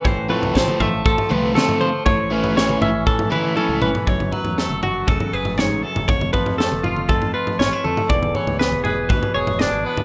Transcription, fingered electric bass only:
X:1
M:4/4
L:1/16
Q:1/4=119
K:F#m
V:1 name="Fingered electric bass" clef=bass
A,,, A,,, A,, =C,, A,,, z A,,,2 A,,, z C,,2 z4 | A,,,6 A,,,2 A,,2 z3 C,, G,,, z | F,,,2 z E,,2 F,,,3 E,,, z F,,,3 A,,, z F,,, | =F,,,2 z =F,,2 F,,,3 F,,2 z2 A,,, z F,, z |
E,,,2 z C,,2 E,,,3 D,, z E,,,3 G,,, z D,, |]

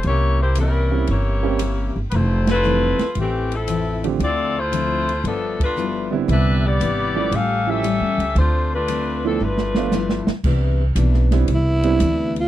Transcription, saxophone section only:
X:1
M:4/4
L:1/16
Q:"Swing" 1/4=115
K:C
V:1 name="Saxophone section"
[_B,EG_d]2 [B,EGc]2 [G,_DE_B]4 [B,EGd]6 z3/2 =B/2 | [A,EFc]2 [A,EFB]6 [E,A,CG]2 [F,CEA]4 z2 | [CFAd]2 [A,EFc]6 [F,B,DA]2 [A,DFB]4 z2 | [DGBe]2 [B,EGd]6 [^CGAf]2 [CGAe]6 |
[A,DFc]2 [A,DFB]4 [F,CDA]2 [A,DFB]6 z2 | z16 |]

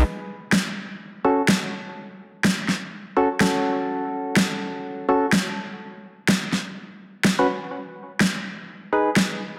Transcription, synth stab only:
X:1
M:4/4
L:1/16
Q:"Swing 16ths" 1/4=125
K:F#dor
V:1 name="Synth stab"
z8 z2 [CFA] z4 z | z8 z2 [CFA] z [CFA]4- | [CFA]8- [CFA]2 [CFA] z4 z | z12 z [CFB] z2 |
z8 z2 [DGB] z4 z |]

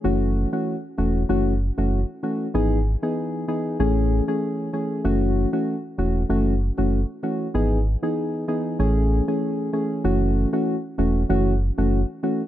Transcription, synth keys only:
X:1
M:4/4
L:1/16
Q:"Swing 16ths" 1/4=96
K:F#dor
V:1 name="Synth keys"
[E,A,CF]3 [E,A,CF] z2 [E,A,CF]2 [E,A,CF]2 z [E,A,CF] z2 [E,A,CF]2 | [E,B,DG]2 z [E,B,DG]3 [E,B,DG]2 [E,A,CG]3 [E,A,CG]3 [E,A,CG]2 | [E,A,CF]3 [E,A,CF] z2 [E,A,CF]2 [E,A,CF]2 z [E,A,CF] z2 [E,A,CF]2 | [E,B,DG]2 z [E,B,DG]3 [E,B,DG]2 [E,A,CG]3 [E,A,CG]3 [E,A,CG]2 |
[E,A,CF]3 [E,A,CF] z2 [E,A,CF]2 [E,A,CF]2 z [E,A,CF] z2 [E,A,CF]2 |]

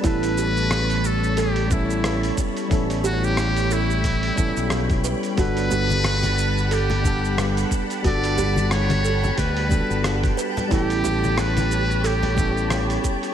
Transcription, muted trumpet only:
X:1
M:4/4
L:1/16
Q:"Swing 16ths" 1/4=90
K:Amix
V:1 name="Muted trumpet"
B6 A2 G2 E4 z2 | z2 F G3 E8 z2 | B8 G6 z2 | d4 c4 B6 z2 |
G4 B4 G6 z2 |]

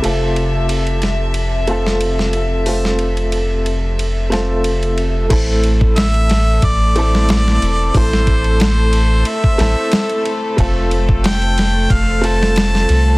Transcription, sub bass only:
X:1
M:4/4
L:1/8
Q:"Swing 16ths" 1/4=91
K:Am
V:1 name="Sub bass" clef=bass
F,,,8- | F,,,8 | A,,,4 A,,,3 E,,, | A,,,4 z A,,, z2 |
F,,,4 F,,,3 C,, |]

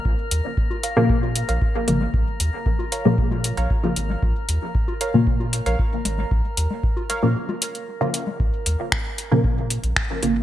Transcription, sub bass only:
X:1
M:4/4
L:1/16
Q:1/4=115
K:Bbm
V:1 name="Sub bass" clef=bass
B,,, z E,, z4 B,,4 B,,, z2 A,,,2 | B,,, z E,, z4 B,,4 B,,, z2 A,,,2 | B,,, z E,, z4 B,,4 B,,, z2 A,,,2 | B,,, z E,, z4 B,, z8 |
B,,, z E,, z4 B,,4 B,,, z2 A,,,2 |]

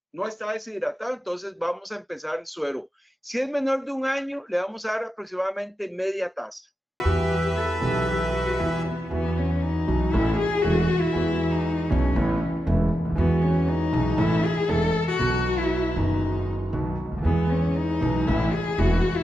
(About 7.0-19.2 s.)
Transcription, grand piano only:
X:1
M:4/4
L:1/16
Q:1/4=118
K:Em
V:1 name="Grand piano" clef=bass
[E,,E,G,B,G]6 [B,,,B,,E,G,B,G]6 [E,,E,G,B,G]2 z2 | [K:E] [E,,E,F,B,F]6 [B,,,B,,E,F,B,F]2 [A,,,A,,E,A,CA]2 z2 [E,,,E,,E,A,CA]2 z2 | [E,,E,G,B,F]6 [B,,,B,,E,G,B,F]2 [A,,,A,,C,A,B,E]2 z2 [E,,,E,,C,A,B,E]2 z/2 C,,/2 =D,,/2 ^D,,/2 | [E,,E,G,B,F]6 [B,,,B,,E,G,B,F]2 [A,,,A,,E,A,CA]2 z2 [E,,,E,,E,A,CA]2 z2 |
[B,,,B,,F,B,F]6 [F,,,F,,D,F,B,F]6 [B,,,B,,D,F,B,F]2 z/2 C,,/2 =D,,/2 ^D,,/2 | [E,,E,G,B,G]6 [B,,,B,,E,G,B,G]2 [A,,,A,,C,E,A,E]2 z2 [E,,,E,,C,E,A,E]2 z2 |]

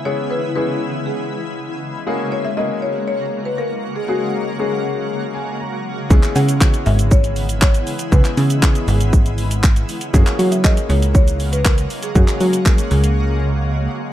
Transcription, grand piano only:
X:1
M:4/4
L:1/8
Q:1/4=119
K:F#mix
V:1 name="Grand piano"
[G,B,CEG]2 [G,B,CEG]3 z3 | [G,A,CFG]2 [G,A,CFG]3 z3 | [G,A,CFG]2 [G,A,CFG]3 g a2 | [G,B,CEG]2 [G,B,CEF]3 z3 |
[G,B,CEG]2 [G,B,CEG]3 z3 | [G,A,CFG]2 [G,A,CFG]3 z3 | [G,A,CFG]2 [G,A,CFG]3 z3 |]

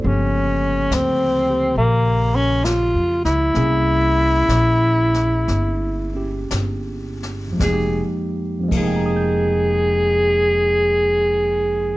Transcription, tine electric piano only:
X:1
M:4/4
L:1/8
Q:"Swing" 1/4=60
K:Fm
V:1 name="Tine electric piano"
=A z6 z | z8 | z2 [Begbe'g']6 |]
V:2 name="Tine electric piano"
[D,F,B,G]3 G4- G | [B,D=EA]4- [B,DEA] [DG]3 | [F,,F,A,B,EG] z [F,,F,A,B,EA]6 |]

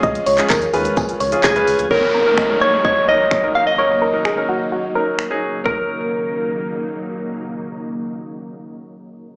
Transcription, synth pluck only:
X:1
M:4/4
L:1/16
Q:1/4=128
K:Ebm
V:1 name="Synth pluck"
e2 d2 B2 A z A2 d z4 z | d2 B2 e2 d z e2 d z d3 z | d2 B2 A2 G z G2 B z4 z | B12 z4 |
z16 |]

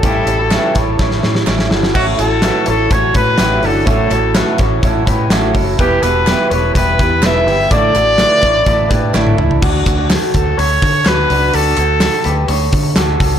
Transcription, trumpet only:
X:1
M:4/4
L:1/8
Q:1/4=125
K:D
V:1 name="Trumpet"
A4- A z3 | F A2 A c B2 A | A3 z4 z | G B2 B B2 e2 |
d6- d z | z3 A c2 B2 | A4 z4 |]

